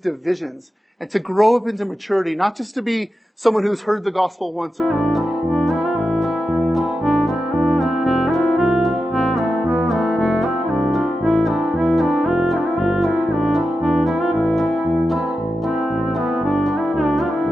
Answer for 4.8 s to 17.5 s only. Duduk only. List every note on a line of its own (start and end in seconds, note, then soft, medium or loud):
4.80 4.94 E4 medium
4.93 5.18 D4 medium
5.45 5.72 D4 medium
5.70 5.87 E4 medium
5.85 5.99 F4 medium
5.97 6.75 E4 medium
7.01 7.26 D4 loud
7.28 7.54 C4 medium
7.52 7.82 D4 loud
7.81 8.04 C4 medium
8.05 8.31 C4 loud
8.30 8.57 E4 medium
8.58 8.95 F4 loud
9.11 9.39 C4 loud
9.38 9.64 A3 medium
9.65 9.93 B3 medium
9.92 10.17 A3 medium
10.18 10.46 A3 loud
10.44 10.62 C4 medium
10.64 10.71 E4 medium
10.70 11.09 D4 medium
11.22 11.51 E4 loud
11.49 11.74 D4 medium
11.76 12.02 E4 loud
12.01 12.29 D4 medium
12.27 12.55 F4 loud
12.53 12.59 E4 medium
12.57 12.68 D4 medium
12.66 12.80 E4 medium
12.79 13.07 F4 medium
13.05 13.23 E4 medium
13.23 13.34 E4 medium
13.32 13.57 D4 loud
13.82 14.05 D4 medium
14.06 14.23 E4 medium
14.21 14.32 F4 loud
14.32 15.07 E4 medium
15.63 16.19 C4 medium
16.17 16.43 B3 medium
16.44 16.79 D4 medium
16.77 16.93 E4 medium
16.94 17.23 D4 loud
17.21 17.32 F4 medium
17.31 17.52 E4 medium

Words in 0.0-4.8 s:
divisions and to grow up into maturity, not just to be someone who's heard the gospel once